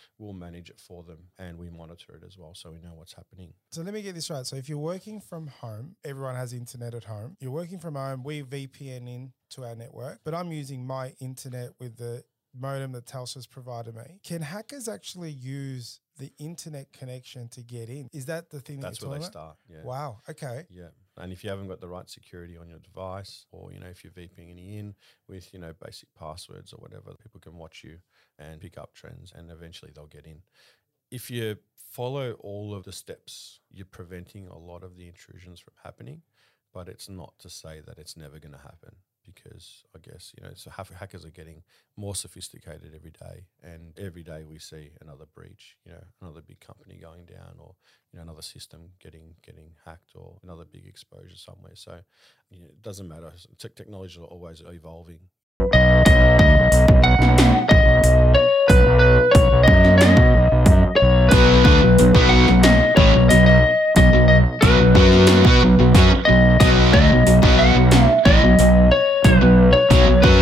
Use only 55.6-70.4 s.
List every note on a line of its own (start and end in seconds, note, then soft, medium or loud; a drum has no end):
55.60 55.73 B4 medium
55.73 56.04 B1 medium
55.73 56.04 D#5 medium
56.05 56.37 B1 medium
56.05 56.38 D#5 medium
56.05 kick loud
56.05 open hi-hat soft
56.39 56.54 D2 medium
56.39 57.01 D#5 medium
56.39 kick loud
56.55 56.70 B1 medium
56.71 56.87 B1 medium
56.71 open hi-hat soft
56.88 57.18 B1 medium
56.88 kick loud
57.04 57.66 F#5 loud
57.18 57.50 B1 medium
57.18 snare soft
57.38 snare loud
57.38 open hi-hat soft
57.69 57.84 A1 medium
57.69 58.34 D#5 loud
57.69 kick loud
57.85 58.01 B1 medium
58.03 58.34 B1 medium
58.03 open hi-hat soft
58.34 58.66 C#5 medium
58.68 58.85 B1 medium
58.68 58.98 B4 medium
58.68 kick medium
58.68 open hi-hat soft
58.86 59.16 B1 medium
58.99 59.34 B4 medium
59.31 59.50 B1 medium
59.31 59.63 C#5 medium
59.31 kick loud
59.31 open hi-hat soft
59.52 59.67 B1 medium
59.63 59.96 D#5 medium
59.68 60.14 F#2 medium
59.68 kick loud
59.84 snare soft
59.98 60.96 D#5 medium
59.98 snare loud
59.98 open hi-hat soft
60.17 60.32 B2 medium
60.17 kick loud
60.35 60.49 B1 medium
60.51 60.66 B1 medium
60.66 60.82 F#2 medium
60.66 kick loud
60.66 open hi-hat soft
60.83 muted fingered electric bass stroke soft
60.96 61.32 C#5 medium
61.02 61.31 B1 medium
61.29 61.63 B1 medium
61.29 61.64 B2 medium
61.29 61.61 B4 medium
61.29 kick loud
61.29 open hi-hat soft
61.33 61.65 F#3 medium
61.33 61.65 B3 medium
61.64 61.81 D2 medium
61.64 61.81 D3 medium
61.64 61.81 A3 medium
61.64 62.33 B4 medium
61.64 kick loud
61.83 61.98 B1 medium
61.83 61.98 B2 medium
61.83 61.99 F#3 medium
61.98 62.14 B1 medium
61.98 62.13 B2 medium
61.98 62.14 F#3 medium
61.98 open hi-hat soft
62.14 62.46 B1 medium
62.14 62.47 B2 medium
62.14 62.47 F#3 medium
62.14 62.48 B3 loud
62.14 kick loud
62.29 62.64 F#5 medium
62.48 62.79 B1 medium
62.48 62.74 B2 medium
62.48 62.75 F#3 medium
62.48 snare soft
62.63 62.96 D#5 medium
62.63 snare loud
62.63 open hi-hat soft
62.96 63.12 A1 medium
62.96 63.13 A2 medium
62.96 63.13 E3 medium
62.96 63.29 C#5 medium
62.96 kick medium
63.13 63.30 B1 medium
63.13 63.29 B2 medium
63.13 63.30 F#3 medium
63.29 63.62 B1 medium
63.29 63.57 B2 medium
63.29 63.57 F#3 medium
63.29 63.45 D#5 medium
63.29 open hi-hat soft
63.46 63.93 D#5 medium
63.96 64.12 B1 medium
63.96 64.12 B2 medium
63.96 64.12 F#3 medium
63.96 64.27 D#5 medium
63.96 kick medium
63.96 open hi-hat medium
64.13 64.44 B1 medium
64.13 64.39 B2 medium
64.13 64.40 F#3 medium
64.28 64.37 D#5 medium
64.61 64.78 B1 medium
64.61 64.78 B2 medium
64.61 64.79 F#3 loud
64.61 66.32 B4 medium
64.61 kick loud
64.61 open hi-hat soft
64.79 64.95 B1 medium
64.79 64.94 B2 medium
64.79 64.94 F#3 medium
64.95 65.42 F#2 medium
64.95 65.44 F#3 medium
64.95 65.44 C#4 medium
64.95 65.45 F#4 medium
64.95 kick medium
65.12 snare soft
65.27 snare loud
65.27 open hi-hat soft
65.45 65.61 B2 medium
65.45 65.61 B3 medium
65.45 65.61 F#4 loud
65.45 kick loud
65.62 65.78 B1 medium
65.62 65.78 B2 medium
65.62 65.79 F#3 medium
65.79 65.94 B1 medium
65.79 65.94 B2 medium
65.79 65.94 F#3 medium
65.95 66.10 F#2 medium
65.95 66.10 F#3 medium
65.95 66.11 C#4 medium
65.95 kick loud
65.95 open hi-hat medium
66.12 muted overdriven electric guitar stroke medium
66.12 muted distorted electric guitar stroke medium
66.12 muted fingered electric bass stroke soft
66.25 66.54 B2 medium
66.25 66.55 F#3 medium
66.25 66.59 D#5 medium
66.29 66.59 B1 medium
66.60 66.91 B1 medium
66.60 66.92 B2 medium
66.60 66.92 F#3 loud
66.60 66.93 B3 loud
66.60 66.69 D#5 medium
66.60 kick loud
66.60 open hi-hat medium
66.93 67.09 D2 medium
66.93 67.09 D3 medium
66.93 67.09 A3 loud
66.93 67.56 D#5 medium
66.93 kick loud
67.10 67.26 B1 medium
67.10 67.25 B2 medium
67.10 67.26 F#3 medium
67.27 67.42 B1 medium
67.27 67.41 B2 medium
67.27 67.41 F#3 medium
67.27 open hi-hat medium
67.42 67.74 B1 medium
67.42 67.75 B2 medium
67.42 67.75 F#3 medium
67.42 67.75 B3 loud
67.42 kick medium
67.59 68.06 F#5 medium
67.75 68.06 B1 medium
67.75 68.03 B2 medium
67.75 68.03 F#3 medium
67.91 snare loud
67.91 open hi-hat soft
68.06 68.21 E5 medium
68.25 68.41 A1 medium
68.25 68.41 A2 medium
68.25 68.42 E3 medium
68.25 68.91 D#5 medium
68.25 kick medium
68.42 68.58 B1 medium
68.42 68.59 B2 medium
68.42 68.59 F#3 medium
68.58 68.89 B1 medium
68.58 68.86 B2 medium
68.58 68.86 F#3 medium
68.58 open hi-hat soft
68.91 69.26 C#5 medium
69.24 69.40 B1 medium
69.24 69.40 B2 medium
69.24 69.40 F#3 medium
69.24 69.76 B4 medium
69.24 kick medium
69.24 open hi-hat soft
69.41 69.72 B1 medium
69.41 69.68 B2 medium
69.41 69.68 F#3 medium
69.73 70.24 C#5 medium
69.90 70.06 B1 loud
69.90 70.06 B2 medium
69.90 70.06 F#3 medium
69.90 kick loud
69.90 open hi-hat soft
70.07 70.22 B1 medium
70.07 70.22 B2 medium
70.07 70.21 F#3 medium
70.22 70.41 F#2 medium
70.22 70.41 F#3 medium
70.22 70.41 C#4 medium
70.22 70.41 F#4 medium
70.22 70.41 B4 medium
70.22 kick loud